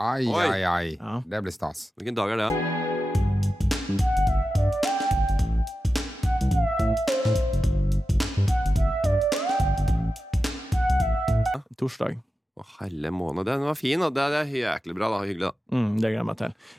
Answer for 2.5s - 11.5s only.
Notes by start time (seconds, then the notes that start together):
Already playing: E3 B3 D4 F#4 G#4 B4 G#5
3.15 G1, kick, closed hi-hat
3.43 closed hi-hat
3.60 G1, kick, closed hi-hat
3.71 snare, clap, closed hi-hat
3.89 G2
3.99 F#5, kick, closed hi-hat
4.17 G1, closed hi-hat
4.27 G1 E5, kick, closed hi-hat
4.51 E5
4.55 G2 D5, kick, closed hi-hat
4.73 closed hi-hat
4.83 G5, snare, clap, closed hi-hat
5.00 snare
5.11 G1, kick, closed hi-hat
5.29 G1, closed hi-hat
5.39 A1, kick, closed hi-hat
5.67 closed hi-hat
5.85 C2, kick, closed hi-hat
5.96 snare, clap, closed hi-hat
6.23 C2 F#5, kick, closed hi-hat
6.41 C2, closed hi-hat
6.51 A1 E5, kick, closed hi-hat
6.79 A2, kick, closed hi-hat
6.97 closed hi-hat
7.07 C5, snare, clap, closed hi-hat
7.25 A2, snare
7.35 kick, closed hi-hat
7.53 F#1, closed hi-hat
7.64 G1, kick, closed hi-hat
7.92 closed hi-hat
8.09 G1, kick, closed hi-hat
8.20 snare, clap, closed hi-hat
8.37 G2
8.48 F#5, kick, closed hi-hat
8.65 G1, closed hi-hat
8.76 G1 E5, kick, closed hi-hat
9.04 G2 D5, kick, closed hi-hat
9.21 closed hi-hat
9.32 G5, snare, clap, closed hi-hat
9.49 snare
9.60 G1, kick, closed hi-hat
9.78 G1, closed hi-hat
9.88 A1, kick, closed hi-hat
10.16 closed hi-hat
10.33 C2, kick, closed hi-hat
10.44 snare, clap, closed hi-hat
10.72 C2 F#5, kick, closed hi-hat
10.89 C2, closed hi-hat
11.00 A1 E5, kick, closed hi-hat
11.28 A2, kick, closed hi-hat
11.46 F#5, closed hi-hat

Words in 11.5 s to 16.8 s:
da? Torsdag. Å, helle måned. Den var fin, og det er jæklig bra. da, Hyggelig, da. Mm, det gleder jeg meg til.